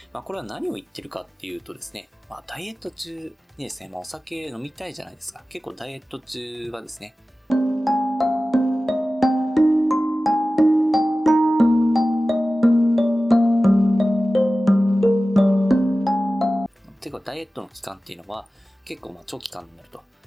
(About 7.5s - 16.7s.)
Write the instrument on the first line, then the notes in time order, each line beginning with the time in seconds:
kalimba
Already playing: D5 G#5
7.52 C4
7.87 G#5
8.21 F5
8.54 C4
8.89 D#5
9.22 C4 G5
9.57 D#4
9.91 C6
10.26 G#5
10.58 D#4
10.94 G5
11.26 D#4 A#5
11.60 A#3
11.96 G5
12.29 D#5
12.63 A#3
12.98 D5
13.31 A#3 F5
13.65 G3
14.00 D#5
14.35 C5
14.68 G3
15.03 A#4
15.36 G3 D5
15.71 C4
16.06 G#5
16.41 F5